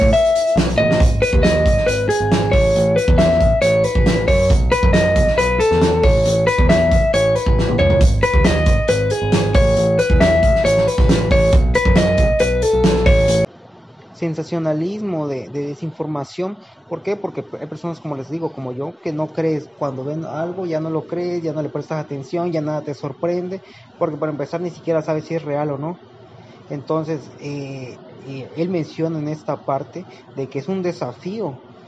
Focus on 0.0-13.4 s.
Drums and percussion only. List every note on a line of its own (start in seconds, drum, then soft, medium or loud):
0.02 kick medium
0.13 closed hi-hat medium
0.24 closed hi-hat soft
0.35 closed hi-hat medium
0.47 closed hi-hat soft
0.57 snare medium
0.57 closed hi-hat medium
0.69 closed hi-hat soft
0.80 high tom medium
0.91 snare medium
1.00 kick loud
1.00 closed hi-hat medium
1.23 closed hi-hat medium
1.33 kick medium
1.44 snare loud
1.44 closed hi-hat medium
1.66 kick medium
1.66 closed hi-hat medium
1.77 snare soft
1.88 closed hi-hat medium
2.10 closed hi-hat medium
2.32 snare medium
2.32 closed hi-hat medium
2.53 kick medium
2.53 open hi-hat medium
2.76 closed hi-hat medium
2.98 closed hi-hat medium
3.08 kick medium
3.19 snare loud
3.19 closed hi-hat medium
3.30 snare soft
3.40 kick medium
3.40 closed hi-hat medium
3.62 closed hi-hat medium
3.84 closed hi-hat medium
3.95 kick medium
4.06 snare medium
4.06 closed hi-hat medium
4.28 kick medium
4.28 open hi-hat medium
4.50 kick loud
4.50 closed hi-hat medium
4.72 closed hi-hat medium
4.83 kick medium
4.94 snare loud
4.94 closed hi-hat medium
5.16 kick medium
5.16 closed hi-hat medium
5.27 snare soft
5.38 closed hi-hat medium
5.60 closed hi-hat medium
5.71 snare soft
5.81 snare medium
5.81 closed hi-hat medium
6.03 kick loud
6.03 open hi-hat medium
6.25 closed hi-hat medium
6.48 closed hi-hat medium
6.59 kick medium
6.70 snare loud
6.70 closed hi-hat medium
6.92 kick medium
6.92 closed hi-hat medium
7.14 closed hi-hat medium
7.36 closed hi-hat medium
7.46 kick medium
7.58 snare soft
7.69 high tom medium
7.79 mid tom medium
7.90 floor tom medium
8.01 kick loud
8.01 closed hi-hat medium
8.23 closed hi-hat medium
8.34 kick medium
8.44 snare loud
8.44 closed hi-hat medium
8.66 kick medium
8.66 closed hi-hat medium
8.88 closed hi-hat medium
9.10 closed hi-hat medium
9.32 snare medium
9.32 closed hi-hat medium
9.54 kick loud
9.54 open hi-hat medium
9.77 closed hi-hat medium
9.99 closed hi-hat medium
10.10 kick medium
10.21 snare loud
10.21 closed hi-hat medium
10.43 kick medium
10.43 closed hi-hat medium
10.55 snare soft
10.66 closed hi-hat medium
10.77 snare soft
10.88 closed hi-hat medium
10.98 kick medium
10.98 snare soft
11.09 snare loud
11.09 closed hi-hat medium
11.31 kick medium
11.31 open hi-hat medium
11.53 kick loud
11.53 closed hi-hat medium
11.75 closed hi-hat medium
11.85 kick medium
11.96 snare loud
11.96 closed hi-hat medium
12.17 kick medium
12.17 closed hi-hat medium
12.39 closed hi-hat medium
12.62 closed hi-hat medium
12.84 snare loud
12.84 closed hi-hat medium
12.95 snare soft
13.06 kick loud
13.06 open hi-hat medium
13.28 closed hi-hat medium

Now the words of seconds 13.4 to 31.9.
sensacionalismo, de, desinformación. ¿Por qué? Porque hay personas, como les digo, como yo, que no crees cuando ven algo, ya no lo crees, ya no le prestas atención, ya nada te sorprende, porque para empezar ni siquiera sabes si es real o no. Entonces, eh, eh, él menciona en esta parte de que es un desafío